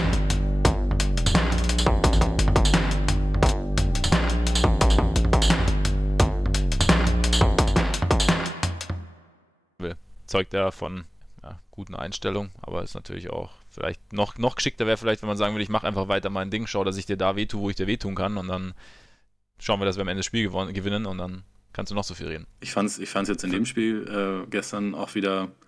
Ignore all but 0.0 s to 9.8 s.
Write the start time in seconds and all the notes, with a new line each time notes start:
Already playing: A1 G3 D4 D5 G5
0.04 mid tom
0.13 G1, closed hi-hat
0.30 closed hi-hat, mid tom
0.65 G1, kick, closed hi-hat, mid tom
0.91 mid tom
1.00 closed hi-hat
1.17 closed hi-hat
1.26 mid tom, tambourine
1.34 A#1, snare, closed hi-hat
1.52 closed hi-hat, mid tom
1.58 closed hi-hat
1.64 closed hi-hat
1.69 closed hi-hat
1.78 tambourine
1.86 A1, kick, mid tom
2.04 kick, closed hi-hat
2.13 mid tom, tambourine
2.17 kick, mid tom
2.22 closed hi-hat, mid tom
2.26 mid tom
2.39 G1, closed hi-hat
2.48 mid tom
2.56 kick, closed hi-hat
2.65 tambourine
2.74 snare, closed hi-hat, mid tom
2.91 closed hi-hat
3.08 closed hi-hat, mid tom
3.34 mid tom
3.42 G1, kick, closed hi-hat, mid tom
3.46 closed hi-hat
3.49 closed hi-hat
3.78 closed hi-hat, mid tom
3.95 closed hi-hat
4.04 mid tom, tambourine
4.12 A#1, snare, closed hi-hat
4.30 closed hi-hat
4.47 closed hi-hat
4.55 tambourine
4.64 A1, kick, mid tom
4.81 kick, closed hi-hat
4.90 tambourine
4.99 kick, mid tom
5.16 A1, closed hi-hat
5.25 mid tom
5.33 kick, closed hi-hat
5.42 tambourine
5.50 snare, closed hi-hat
5.59 mid tom
5.68 G1, closed hi-hat
5.85 closed hi-hat, mid tom
6.20 G1, kick, closed hi-hat, mid tom
6.46 mid tom
6.54 closed hi-hat
6.72 closed hi-hat
6.81 mid tom, tambourine
6.89 A#1, snare, closed hi-hat
7.07 closed hi-hat, mid tom
7.24 closed hi-hat
7.33 tambourine
7.41 A1, kick, mid tom
7.58 kick, closed hi-hat
7.67 mid tom, tambourine
7.76 kick, snare, closed hi-hat
7.94 closed hi-hat
8.02 mid tom
8.11 kick, closed hi-hat
8.20 tambourine
8.29 snare, closed hi-hat, mid tom
8.46 closed hi-hat
8.63 closed hi-hat, mid tom
8.81 closed hi-hat
8.90 mid tom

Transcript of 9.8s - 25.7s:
will. Zeugt er von ja, guten Einstellungen, aber ist natürlich auch vielleicht noch, noch geschickter wäre vielleicht, wenn man sagen würde, ich mache einfach weiter mein Ding, schau, dass ich dir da wehtue, wo ich dir wehtun kann und dann schauen wir, dass wir am Ende das Spiel gewinnen und dann kannst du noch so viel reden. Ich fand es ich fand's jetzt in dem Spiel äh, gestern auch wieder